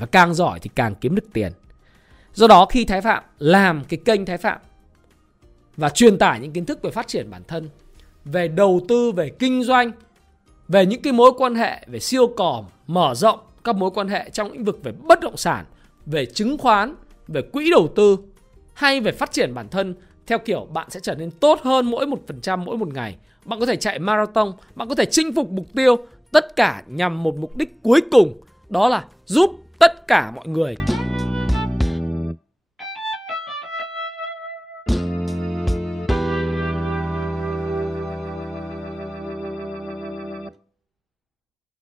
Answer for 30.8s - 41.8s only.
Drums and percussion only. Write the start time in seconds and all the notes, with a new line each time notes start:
30.87 snare, closed hi-hat
31.18 closed hi-hat
31.49 kick, snare, closed hi-hat
31.81 kick, closed hi-hat, crash
34.89 kick, snare, closed hi-hat
35.27 closed hi-hat
35.67 kick, closed hi-hat
36.09 kick, crash